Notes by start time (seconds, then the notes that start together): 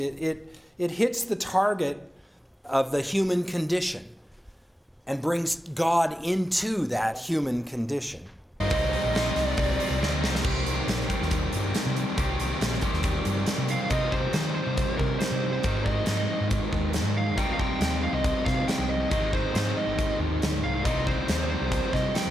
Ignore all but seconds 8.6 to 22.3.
Already playing: G#3 C4 D#4 D#5
8.69 C2 C3 G3 C4 D#4, kick, open hi-hat
8.92 G3 C4 D#4, open hi-hat
9.04 A#1
9.14 C3 G3 C4 D#4, snare, open hi-hat
9.36 C2, snare, open hi-hat
9.45 D5
9.57 C2, kick, open hi-hat
9.78 G3 C4 D#4, open hi-hat
9.90 C2
10.00 D2 C3 G3 C4 D#4, snare
10.21 C2 G3 C4 D#4, snare
10.35 snare
10.43 C2 C3 D#3 G3 C4 G4, kick, crash
10.66 closed hi-hat
10.88 A#1, snare, closed hi-hat
11.00 snare
11.08 C3 D#3 G3 C4 G4, kick, closed hi-hat
11.21 D#2, snare
11.31 kick, closed hi-hat
11.53 G2, closed hi-hat
11.74 snare, closed hi-hat
11.86 C3
11.96 closed hi-hat
12.16 C2 C3 D#3 G3 C4 G4, kick, closed hi-hat
12.40 closed hi-hat
12.61 A#1, snare, closed hi-hat
12.73 snare
12.81 D#3 G3 C4 G4, kick, closed hi-hat
12.85 C3
12.93 D#2, snare
13.03 kick, closed hi-hat
13.25 G2, closed hi-hat
13.46 snare, closed hi-hat
13.58 C3
13.68 F5, closed hi-hat
13.90 C3 G3 C4 D#4 D#5, kick, closed hi-hat
14.12 C5, kick
14.33 D#3 C5, snare, closed hi-hat
14.55 C5
14.67 C3
14.77 kick, closed hi-hat
14.97 C3 A#4, kick
15.19 C5, snare, closed hi-hat
15.32 C3
15.52 C5
15.63 G#2 D#3 G#3, kick, closed hi-hat
15.68 C4 D#4
15.84 D#5, kick
16.06 G#2, snare, closed hi-hat
16.41 G#2
16.51 kick, closed hi-hat
16.73 D#2, kick
16.93 snare, closed hi-hat
17.05 G#2
17.17 F5
17.37 C2 C3 G3 C4 D#4 G5, kick, closed hi-hat
17.53 F5
17.59 G5, kick
17.81 D#2, snare, closed hi-hat
18.03 F5
18.13 C2 D#5
18.24 D#5, kick, closed hi-hat
18.45 C3 F5, kick, snare
18.68 G5, snare, closed hi-hat
18.79 C2
18.89 D#5
19.10 G#1 G#2 D#3 G#3 C4 D#4 D#5, kick, closed hi-hat
19.33 C5, kick
19.54 G#2 C5, snare, closed hi-hat
19.77 D#5
19.87 G#1
19.99 kick, closed hi-hat
20.20 D#2
20.42 D2, snare, closed hi-hat
20.63 C2 F5
20.84 C2 C3 G3 C4 D#4 D#5, kick, closed hi-hat
21.07 C5, kick
21.28 D#2, snare, closed hi-hat
21.50 C5
21.61 C2
21.72 kick, closed hi-hat
21.93 C3 D#5, kick, snare
22.15 G5, snare, closed hi-hat
22.27 C2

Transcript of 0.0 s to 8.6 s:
It, it, it hits the target of the human condition and brings God into that human condition.